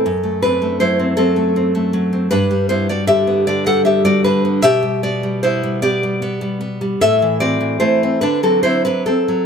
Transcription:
\new Staff \with { instrumentName = "Nylon-string guitar" } { \time 6/8 \key g \major \tempo 4. = 52 << { a'8 <d' b'>8 <e' c''>8 <c' a'>4. | <d' b'>8 <e' c''>16 <fis' d''>16 <g' e''>8 <g' d''>16 <a' fis''>16 <g' e''>16 <fis' d''>16 <d' b'>8 | <g' e''>8 <fis' d''>8 <e' c''>8 <g' d''>4. | <a' e''>8 <fis' d''>8 <e' c''>8 <d' b'>16 <c' a'>16 <e' c''>16 <d' b'>16 <c' a'>8 | } \\ { fis,16 a16 c'16 a16 fis16 c'16 fis16 a16 c'16 a16 fis16 c'16 | g,16 g16 b16 g16 d16 b16 d16 g16 b16 g16 d16 b16 | b,16 g16 b16 g16 b16 g16 b16 g16 b16 g16 b16 g16 | a,16 e16 c'16 e16 a16 c'16 d16 fis16 c'16 fis8 fis16 | } >> }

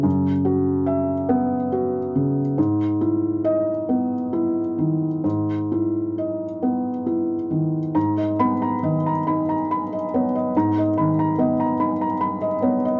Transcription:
<<
  \new Staff \with { instrumentName = "Felt piano" } { \time 6/8 \key gis \minor \tempo 4. = 47 << { r2. | r2. | r2. | ais''16 dis''8 ais''16 dis''16 ais''16 b''16 ais''16 b''16 dis''16 cis''16 dis''16 |
ais''16 dis''16 b''16 ais''16 dis''16 ais''16 b''16 ais''16 b''16 dis''16 cis''16 dis''16 | } \\ { r2. | r4 dis''4 r4 | r2. | r8 b''8 r2 |
r2. | } >> }
  \new Staff \with { instrumentName = "Felt piano" } { \time 6/8 \key gis \minor <fis, cis>8 fis'8 e''8 b8 fis'8 cis8 | gis,8 e'4 b8 e'8 dis8 | gis,8 e'8 dis''8 b8 e'8 dis8 | gis,8 b8 dis8 dis'4 b8 |
gis,8 dis8 b8 dis'4 b8 | }
>>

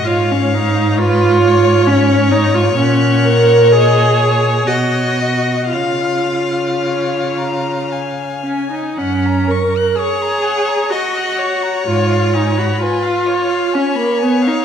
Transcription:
<<
  \new Staff \with { instrumentName = "Violin" } { \time 3/4 \key cis \mixolydian \tempo 4 = 63 eis''4 cis''2 | fis''4 dis''8 cis''8 cis''8 dis''8 | eis''4 cis''8 ais''8 gis''4 | fis''16 ais''16 cis'''16 fis'''16 cis'''16 ais''16 fis''16 ais''16 cis'''16 fis'''16 cis'''16 ais''16 |
cis''16 eis''16 gis''16 b''16 gis''16 eis''16 cis''16 eis''16 gis''16 b''16 gis''16 eis''16 | }
  \new Staff \with { instrumentName = "Violin" } { \time 3/4 \key cis \mixolydian cis''4 b'8 cis''4.~ | cis''2 dis''4 | eis''2~ eis''8 r8 | r4 cis''4 dis''8 cis''8~ |
cis''4 b'8 cis''4. | }
  \new Staff \with { instrumentName = "Viola" } { \time 3/4 \key cis \mixolydian eis'16 cis'16 dis'8 eis'4 cis'8 dis'16 eis'16 | cis'8 ais'8 gis'4 fis'4 | eis'2 r8 cis'16 dis'16 | cis'8 ais'8 gis'4 fis'4 |
eis'8 dis'16 fis'16 eis'4 cis'16 ais16 b16 dis'16 | }
  \new Staff \with { instrumentName = "Cello" } { \clef bass \time 3/4 \key cis \mixolydian gis,2. | ais,2 b,4 | cis2. | fis,4 r2 |
gis,4 r2 | }
>>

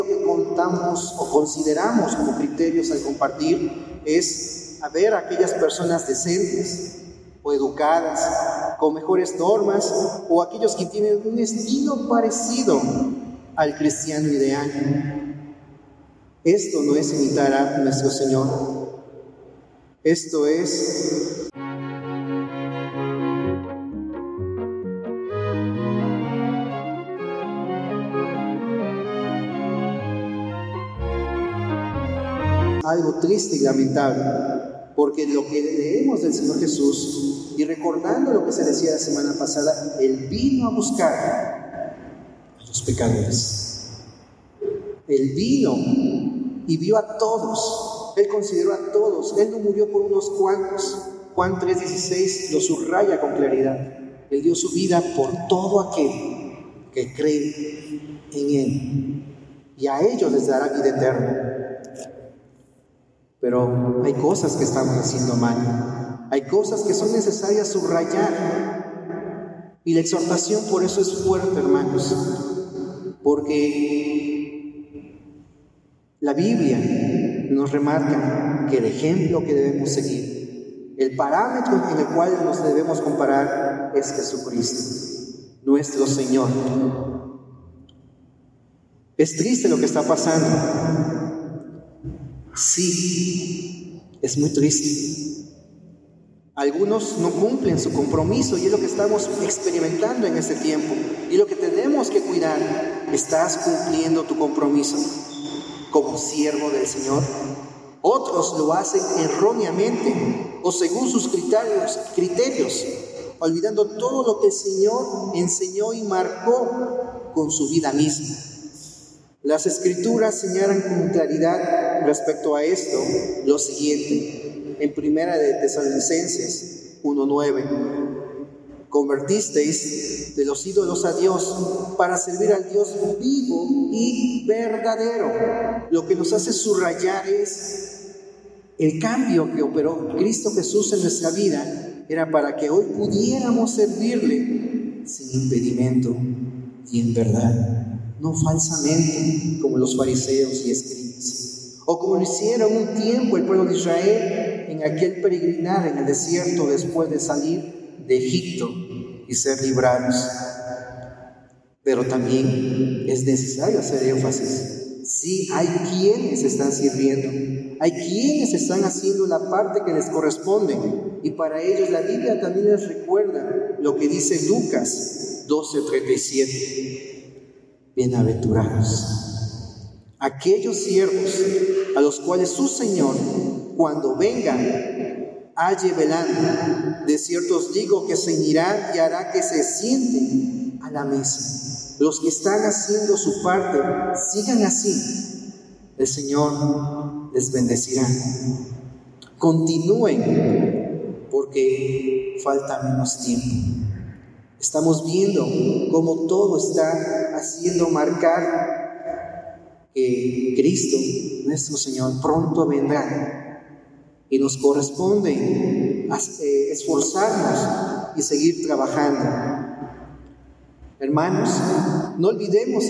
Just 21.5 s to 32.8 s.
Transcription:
<<
  \new Staff \with { instrumentName = "Violin section" } { \time 2/4 \key fis \major \tempo 4 = 128 ais'8 ais'8 ais'8 ais'8 | b'8 b'8 b'8 b'8 | r8 cis''8 r8 cis''8 | r8 dis''8 r8 dis''8 |
dis''4 dis''8 eis''8 | fis''4 eis''8 r8 | \key des \major gis''8 eis''8 ges''8 ees''8 | aes''8 f''8 des''8 ees''8 |
ges''4 f''8 ges''8 | aes''4 bes''8 c'''8 | bes'4 aes'4 | des''4 bes'4 | }
  \new Staff \with { instrumentName = "Violin section" } { \time 2/4 \key fis \major << { r2 | r2 | r2 | r2 |
r2 | r2 | \key des \major r2 | r2 |
r2 | r2 | des''16 f''16 aes''16 des'''16 aes''16 f''16 des''16 f''16 | des''16 f''16 aes''16 des'''16 bes'16 ees''16 ges''16 bes''16 | } \\ { fis'8 fis'8 fis'8 fis'8 | eis'8 eis'8 eis'8 eis'8 | r8 ais'8 r8 ais'8 | r8 ais'8 r8 ais'8 |
b'4 b'4 | ais'8 b'8 cis''8 r8 | cis''8 gis'8 c''8 aes'8 | des''8 aes'8 bes'8 g'8 |
ees''4 des''4 | c''4. r8 | aes''2~ | aes''4 bes''4 | } >> }
  \new Staff \with { instrumentName = "Clarinet" } { \time 2/4 \key fis \major r2 | r4 gis'8 eis'8 | fis'8 cis'8 dis'8 eis'8 | fis'4 ais'8 fis'8 |
gis'8 dis'8 eis'8 dis'8 | cis'4 r16 dis'16 eis'16 fis'16 | \key des \major gis'8 eis'8 ges'8 aes'8 | aes'8 ees'8 bes'8 g'8 |
aes'8 ees'8 f'16 ges'16 f'8 | ees'4 r4 | r2 | r2 | }
  \new Staff \with { instrumentName = "Viola section" } { \time 2/4 \key fis \major cis'8 cis'8 cis'8 cis'8 | cis'8 cis'8 cis'8 cis'8 | r8 cis'8 r8 cis'8 | r8 ais8 r8 ais8 |
gis4 gis4 | ais4 gis8 r8 | \key des \major eis8 gis8 ges8 aes8 | f8 aes8 bes8 g8 |
aes4 aes4 | aes4 f'8 ges'8 | f'4. ees'8 | des'8 c'8 ees'8 f'8 | }
  \new Staff \with { instrumentName = "Cello section" } { \clef bass \time 2/4 \key fis \major cis4 cis4 | cis4 cis4 | fis,4 cis,4 | fis,4 fis,4 |
gis,4 b,4 | cis4. r8 | \key des \major cis2~ | cis2 |
c4 des4 | aes,4. r8 | des,4 aes,4 | f,4 ges,4 | }
  \new Staff \with { instrumentName = "Double bass section" } { \clef bass \time 2/4 \key fis \major r2 | r2 | r2 | r2 |
r2 | r2 | \key des \major r2 | r2 |
r2 | r2 | des,4 r4 | f,,4 ges,,4 | }
>>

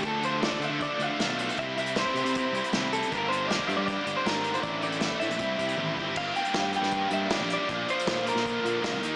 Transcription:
<<
  \new Staff \with { instrumentName = "Clean electric guitar" } { \time 4/4 \key g \dorian \tempo 4 = 157 a'8 c''8 d''8 e''8 d''8 f''4. | e''8 e''8 c''2~ c''8 a'8 | bes'8 c''8 d''8 e''16 d''16 d''8. c''16 bes'8. c''16 | d''8 d''4 e''2 r8 |
f''8 g''4 g''4 e''8 d''8 d''8~ | d''8 c''4 bes'2 r8 | }
  \new Staff \with { instrumentName = "Distorted electric guitar" } { \time 4/4 \key g \dorian <f a d' a'>8 <f a d' a'>8 <f a d' a'>8 <f a d' a'>8 <f a d' a'>8 <f a d' a'>8 <f a d' a'>8 <f a d' a'>8 | <e c' e' g'>8 <e c' e' g'>8 <e c' e' g'>8 <e c' e' g'>8 <e c' e' g'>8 <e c' e' g'>8 <e c' e' g'>8 <e c' e' g'>8 | <bes d' g'>8 <bes d' g'>8 <bes d' g'>8 <bes d' g'>8 <bes d' g'>8 <bes d' g'>8 <bes d' g'>8 <bes d' g'>8 | <e a d' a'>8 <e a d' a'>8 <e a d' a'>8 <e a d' a'>8 <g c' e' g'>8 <g c' e' g'>8 <g c' e' g'>8 <g c' e' g'>8 |
<bes d' g'>8 <d' g'>8 <bes d' g'>8 <d' g'>4. <bes d' g'>8 <d' g'>8 | <f bes d' f'>8 <bes d' f'>8 <f bes d' f'>8 <bes d' f'>4. <f bes d' f'>8 <bes ees' g'>8 | }
  \new Staff \with { instrumentName = "Overdriven electric guitar" } { \clef bass \time 4/4 \key g \dorian <d f a d'>8 <d f a d'>8 <d f a d'>8 <d f a d'>8 <d f a d'>8 <d f a d'>8 <d f a d'>8 <d f a d'>8 | <c g c' e'>8 <c g c' e'>8 <c g c' e'>8 <c g c' e'>8 <c g c' e'>8 <c g c' e'>8 <c g c' e'>8 <c g c' e'>8 | <g, d g bes d'>8 <g, d g bes d'>8 <g, d g bes d'>8 <g, d g bes d'>8 <g, d g bes d'>8 <g, d g bes d'>8 <g, d g bes d'>8 <g, d g bes d'>8 | <a, d e a e'>8 <a, d e a e'>8 <a, d e a e'>8 <a, d e a e'>8 <c g c' e'>8 <c g c' e'>8 <c g c' e'>8 <c g c' e'>8 |
g,8 bes8 g8 d'8 bes8 g8 d'8 g8 | bes,8 f8 d8 bes8 f8 d8 bes8 ees8 | }
  \new Staff \with { instrumentName = "Picked electric bass" } { \clef bass \time 4/4 \key g \dorian d,4. d16 d8 r16 d,16 r16 b,,4 | c,4. c16 c8 r16 c,16 r16 c,4 | g,,4. g,16 g,8 r16 g,,16 r16 gis,,4 | a,,4. a,16 bes,,16 c,8 c,8 a,,8 g,,8 |
g,,8 r8 g,8. g,8. g,8 r16 bes,,8 r16 | bes,,8 r8 bes,8. bes,8. bes,8 r16 c,16 ees,8 | }
  \new DrumStaff \with { instrumentName = "Drums" } \drummode { \time 4/4 <hh bd>8 hh8 <hh sn>16 bd16 hh8 <hh bd>8 hh8 <hh sn>8 hh16 hh16 | <hh bd>8 hh16 hh16 <hh sn>16 bd16 hh16 hh16 <hh bd>8 hh16 hh16 <hh sn>8 hh16 hh16 | <hh bd>8 hh8 <hh sn>16 bd16 hh8 <hh bd>8 hh8 <hh sn>8 hh16 hh16 | <hh bd>8 hh16 hh16 <hh sn>16 bd16 hh16 hh16 <hh bd>8 <hh bd>16 hh16 tommh8 bd8 |
<cymc bd>8 hh16 hh16 <hh bd sn>8 hh16 sn16 <hh bd>8 hh8 <hh bd sn>8 hh8 | <hh bd>8 hh16 hh16 <hh bd sn>8 hh16 sn16 <hh bd>8 hh8 <hh bd sn>8 hh8 | }
>>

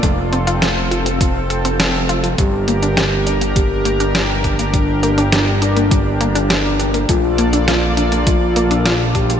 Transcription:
<<
  \new Staff \with { instrumentName = "Analog synth pad" } { \time 4/4 \key g \minor \tempo 4 = 102 <c' f' a'>1 | <d' g' bes'>1~ | <d' g' bes'>1 | <bes f' a' d''>1 | }
  \new Staff \with { instrumentName = "Soft synth lead" } { \time 4/4 \key g \minor r1 | g'2 g'4. d'8~ | d'4 d'2. | f'2 f'4. g'8 | }
  \new Staff \with { instrumentName = "Synth arpeggio sound" } { \time 4/4 \key g \minor a16 r16 c'16 f'16 a'16 r16 f'16 c'16 a16 r16 a'16 c'16 a''16 r16 f'16 f'16 | g16 r16 bes16 d'16 g'16 r16 d'16 bes16 g16 r16 bes16 d'16 g'16 r16 d'16 bes16 | g16 r16 bes16 d'16 g'16 r16 d'16 bes16 g16 r16 bes16 d'16 g'16 r16 d'16 bes16 | a16 r16 bes16 d'16 f'16 r16 d'16 bes16 a16 r16 bes16 d'16 f'16 r16 d'16 bes16 | }
  \new Staff \with { instrumentName = "Analog synth bass" } { \clef bass \time 4/4 \key g \minor f,,1 | g,,1~ | g,,1 | bes,,1 | }
  \new DrumStaff \with { instrumentName = "Drums" } \drummode { \time 4/4 <hh bd>8 hh16 hh16 <hh sn>8 hh16 hh16 <hh bd>8 hh16 hh16 <hh sn>8 hh16 hh16 | <hh bd>8 hh16 hh16 <hh sn>8 hh16 hh16 <hh bd>8 hh16 hh16 <hh sn>8 <hh bd>16 hh16 | <hh bd>8 hh16 hh16 <hh sn>8 hh16 hh16 <hh bd>8 hh16 hh16 <hh sn>8 hh16 hh16 | <hh bd>8 hh16 hh16 <hh sn>8 hh16 hh16 <hh bd>8 hh16 hh16 <hh sn>8 <hh bd>16 hh16 | }
>>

